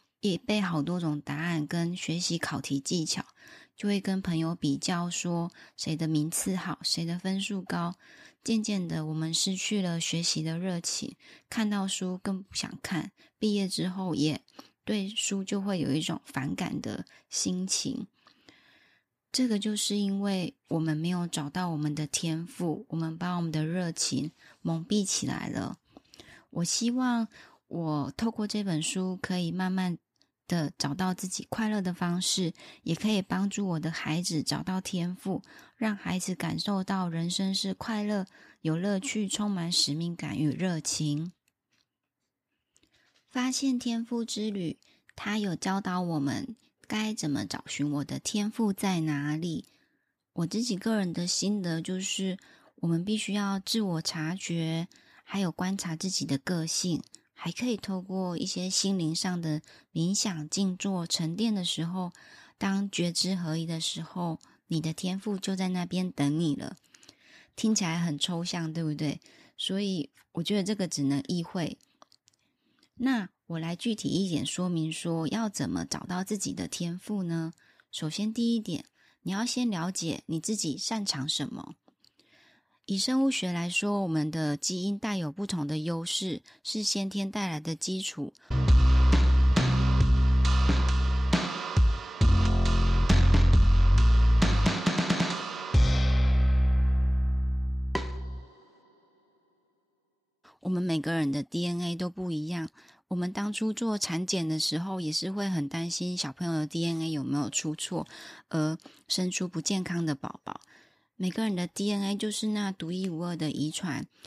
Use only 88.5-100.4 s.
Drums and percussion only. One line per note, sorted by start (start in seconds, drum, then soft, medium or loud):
88.68 kick loud
88.68 ride medium
89.12 snare medium
89.12 ride medium
89.56 snare loud
89.56 ride medium
90.00 kick medium
90.00 ride medium
90.45 ride medium
90.69 snare soft
90.89 ride medium
91.33 snare loud
91.33 ride medium
91.77 kick loud
91.77 ride medium
92.21 kick loud
92.21 ride medium
92.45 ride soft
92.65 ride medium
93.09 snare loud
93.09 ride medium
93.34 snare medium
93.53 kick medium
93.53 ride medium
93.98 ride medium
94.42 snare loud
94.42 ride medium
94.66 snare loud
94.66 ride medium
94.86 snare medium
94.86 ride medium
94.98 snare medium
94.98 ride medium
95.10 snare medium
95.10 ride medium
95.20 snare medium
95.20 ride medium
95.30 ride medium
95.74 kick loud
95.74 crash medium
97.95 cross-stick medium